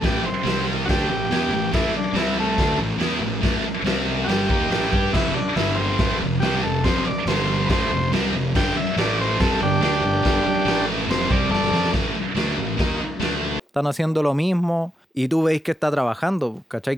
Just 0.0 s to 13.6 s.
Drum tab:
CC |----------------|x---------------|----------------|x---------------|
HH |o---o---o---o---|----o---o---o---|o---o---o---o---|----o---o---o---|
SD |o---o---o---o---|o---o---o---o---|o---o---o---o---|o---o---o---o---|
BD |o-------o-------|o-------o-------|o---------o---o-|o-------o-------|

CC |----------------|x---------------|----------------|x---x---x---x---|
HH |o---o---o---o---|----o---o---o---|o---o---o-------|----------------|
SD |o---o---o---o---|o---o---o---o---|o---o---o---oooo|o---o---o---o---|
BD |o-------o-------|o-------o-------|o---------o-----|o-------o-------|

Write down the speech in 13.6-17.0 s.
Están haciendo lo mismo y tú veis que está trabajando, ¿cachai?